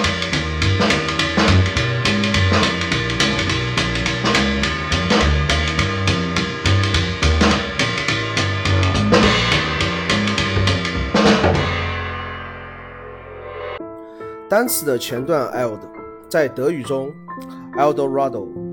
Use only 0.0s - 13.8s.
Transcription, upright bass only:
X:1
M:4/4
L:1/8
Q:"Swing" 1/4=209
K:Fm
V:1 name="Upright bass" clef=bass
F,,2 E,,2 G,, z E,,2 | =E,,2 ^F,, z =B,,2 ^G,,2 | _G,,2 F,,2 B,,,2 (3D,, B,,, _G,,, | =B,,,2 _B,,,2 =B,,,2 D,,2 |
E,,2 F,, z =D,,2 E,,2 | G,,2 F,,2 C,, z G,,2 | F,, z E,,2 C,,2 B,,, z | =A,,,2 G,,,2 _G,,,2 _A,,,2 |
B,,,2 E,,2 F,,2 A,,2 | G,,2 F,,2 C,, z D,,2 | F,,,8- | F,,,8 |]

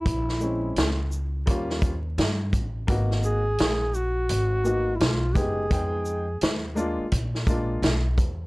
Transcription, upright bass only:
X:1
M:4/4
L:1/16
Q:"Swing 16ths" 1/4=85
K:Abdor
V:1 name="Upright bass" clef=bass
B,,,4 D,,4 E,,4 =G,,2 =A,,,2 | A,,,4 B,,,4 A,,,4 C,,2 G,,,2 | F,,4 E,,3 z B,,,4 C,,2 _F,,2 |]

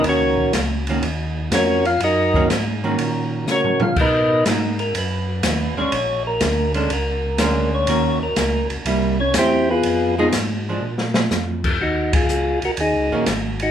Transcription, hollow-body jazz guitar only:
X:1
M:4/4
L:1/8
Q:"Swing" 1/4=122
K:Bbphr
V:1 name="Hollow-body jazz guitar"
[E,B,DG]2 z [E,B,DG] z4 | z [E,B,DG] z [E,B,DG]3 z2 | z2 [^A,^D^F] z4 [_A,_D=D] | z3 [A,^C=D] z2 [A,CD]2 |
[E,B,DG] z3 [=G,B,=E] z3 | z [F,CEA] z [F,A,=D] z4 | z4 z [E,B,DG] z2 |]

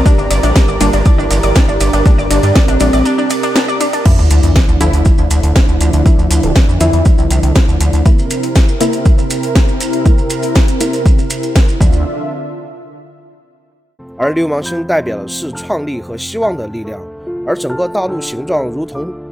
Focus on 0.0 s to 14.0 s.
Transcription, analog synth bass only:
X:1
M:4/4
L:1/16
Q:1/4=120
K:Dm
V:1 name="Analog synth bass" clef=bass
z G,,, G,,, A,,, z G,,, G,,, G,,, z G,,, G,,, G,,, z G,,, G,,, G,,, | z G,,, G,,, G,, z A,,, A,,, A,,, z8 | z D,, D,, E,, z D,, D,, D,, z D,, D,, D,, z D,, D,, D,, | z D,, D,, D,,, z E,, E,, E,, z C,, C,, C,, z D,, D,, D,, |
z16 | z12 z2 D,,2 | z16 |]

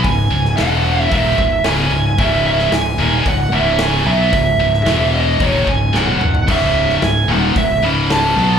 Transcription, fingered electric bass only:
X:1
M:4/4
L:1/8
Q:1/4=112
K:C#m
V:1 name="Fingered electric bass" clef=bass
C,,, C,,, E,,,2 D,,, C,,, C,,, C,,, | C,,,2 C,,, D,,, C,,, C,,,2 B,,, | C,,, C,,, E,,,2 D,,, C,,, C,,, C,,, | C,,,2 C,,, D,,, C,,, C,,,2 B,,, |]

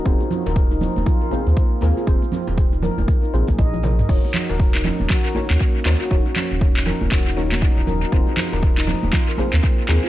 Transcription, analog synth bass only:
X:1
M:4/4
L:1/16
Q:"Swing 16ths" 1/4=119
K:Fphr
V:1 name="Analog synth bass" clef=bass
E,,, z2 E,,,3 z E,,, z3 E,, z2 E,, z | E,,, z2 E,,,3 z E,,, z2 B,,, B,,,4 z | E,,, z2 E,,,3 z E,,, z3 E,, z2 E,, z | E,,, z2 E,,,3 z E,,, E,,,4 z E,,, E,,, z |
E,,, z2 E,,,3 z E,,, z3 E,, z2 E,, z |]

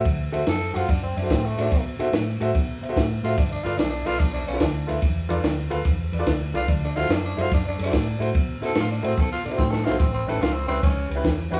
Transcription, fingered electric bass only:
X:1
M:4/4
L:1/8
Q:"Swing" 1/4=145
K:Dmix
V:1 name="Fingered electric bass" clef=bass
D,, D,, F,, F,, F,, F,, A,, A,, | B,, B,, A,, A,, B,, B,, A,, A,, | G,,, G,,, B,,, B,,, B,,, B,,, D,, D,, | E,, E,, D,, D,, E,, E,, D,, C,, |
D,, D,, F,, F,, F,, F,, A,, A,, | B,, B,, A,, A,, B,, B,, A,, B,,, | A,,, A,,, ^C,, C,, C,, C,, E,, E,, |]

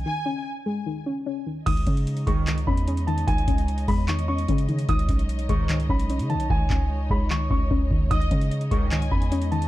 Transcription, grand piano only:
X:1
M:4/4
L:1/8
Q:1/4=149
K:C#m
V:1 name="Grand piano"
z8 | d'3 c'2 b2 a | g3 b c' c'3 | d'3 c'2 b2 a |
g3 b c' c'3 | d'3 c'2 b2 a |]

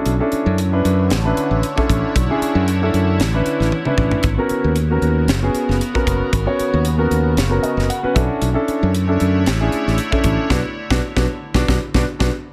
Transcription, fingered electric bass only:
X:1
M:4/4
L:1/16
Q:"Swing 16ths" 1/4=115
K:Blyd
V:1 name="Fingered electric bass" clef=bass
B,,, z2 F,,3 F,,2 =A,,,2 z A,,, z2 A,,, z | B,,, z2 F,,3 F,,2 =A,,,2 z A,,, z2 A,,, z | G,,, z2 D,,3 D,,2 F,,,2 z F,,, z2 F,,, z | G,,, z2 D,,3 D,,2 F,,,2 z F,,, z2 B,,, z |
B,,, z2 F,,3 F,,2 =A,,,2 z A,,, z2 A,,, z | B,,, z2 B,,, z B,,, z2 B,,, B,,, z B,,, z B,,, z2 |]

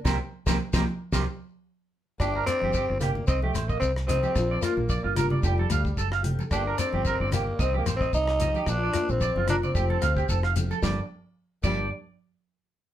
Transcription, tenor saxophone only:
X:1
M:4/4
L:1/16
Q:"Swing 16ths" 1/4=111
K:Gm
V:1 name="Tenor saxophone"
z16 | D2 C4 B,2 C A,2 B, C2 C2- | C2 B,4 G,8 z2 | D2 C4 B,2 (3C2 B,2 C2 E4 |
D3 C3 D C6- C z2 | G, z4 z G,2 z8 |]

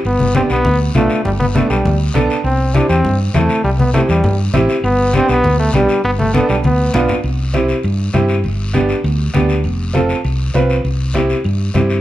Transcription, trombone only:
X:1
M:4/4
L:1/16
Q:1/4=200
K:C
V:1 name="Trombone"
B,4 C2 B,4 z2 A,4 | G,2 B,2 A,2 G,4 z6 | C4 D2 C4 z2 A,4 | G,2 B,2 A,2 G,4 z6 |
B,4 C2 B,4 A,2 G,4 | B,2 A,2 B,2 G,2 B,4 B,3 z | z16 | z16 |
z16 | z16 |]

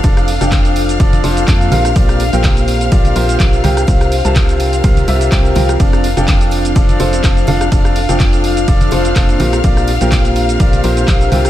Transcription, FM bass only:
X:1
M:4/4
L:1/16
Q:"Swing 16ths" 1/4=125
K:F
V:1 name="FM bass" clef=bass
F,,,3 F,,,4- F,,, F,,,2 F,,,2 F,,2 B,,,2 | B,,,3 B,,,4- B,,, B,,,2 B,,,2 B,,,2 C,,2 | C,,3 C,,4- C,, C,,2 C,,2 C,,2 C,,2 | F,,,3 F,,,4- F,,, F,,,2 F,,,2 F,,,2 F,,,2 |
F,,,3 F,,,4- F,,, F,,,2 F,,,2 F,,,2 B,,,2 | B,,,3 B,,,4- B,,, B,,,2 B,,,2 B,,,2 C,,2 |]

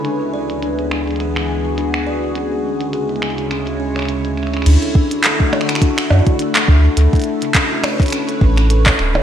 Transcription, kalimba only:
X:1
M:4/4
L:1/16
Q:"Swing 16ths" 1/4=104
K:Dlyd
V:1 name="Kalimba"
D F d z D G D D G E z D, D F d z | C G C C G E z C, C F C c C C C C | D A D D A E z D, D F d z D A D D | A E z C, C F c z C A C C A E z C, |]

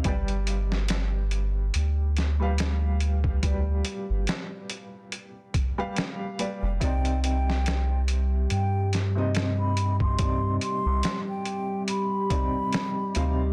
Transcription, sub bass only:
X:1
M:4/4
L:1/16
Q:"Swing 16ths" 1/4=71
K:Cm
V:1 name="Sub bass" clef=bass
G,,,8 D,,8- | D,,2 z G,,, z8 z3 F,,, | C,,8 G,,8- | G,,2 z C,, z8 z2 D,,2 |]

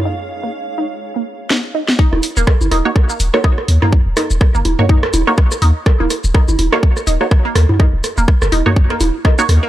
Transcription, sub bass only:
X:1
M:4/4
L:1/16
Q:"Swing 16ths" 1/4=124
K:Ebm
V:1 name="Sub bass" clef=bass
z16 | z E,,, z E,,, z G,,, E,,, z3 E,,, z3 E,, z | z E,,, z E,,, z G,,, E,,, z3 E,,, z3 E,, z | z E,,, z E,,, z G,,, E,,, z3 E,,, z3 E,, z |
z E,,, z E,,, z G,,, E,,, z3 E,,, z3 E,, z |]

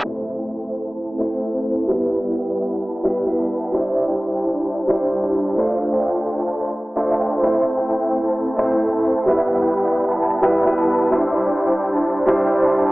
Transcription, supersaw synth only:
X:1
M:4/4
L:1/16
Q:1/4=130
K:Am
V:1 name="Supersaw synth"
[A,CEc]3 [A,CEcg]4 [A,CEca]3 [A,CEcg]3 [A,CEca]3 | [G,B,EBe]3 [G,B,EBg]4 [G,B,EBa]3 [G,B,EBg]3 [G,B,EBa]3 | [G,DEce]3 [G,DEcg]4 [G,DEca]3 [G,DEcg]3 [G,DEca]3 | [A,DFcf]3 [A,DFcg]4 [A,DFca]3 z2 [A,DFce]2 [A,DFcg]2 |
[A,CEce]3 [A,CEcg]4 [A,CEca]3 [A,CEcg]3 [A,CEca]3 | [G,B,EBe]3 [G,B,EBg]4 [G,B,EBa]3 [G,B,EBg]3 [G,B,EBa]3 | [G,DEce]3 [G,DEcg]4 [G,DEca]3 [G,DEcg]3 [G,DEca]3 |]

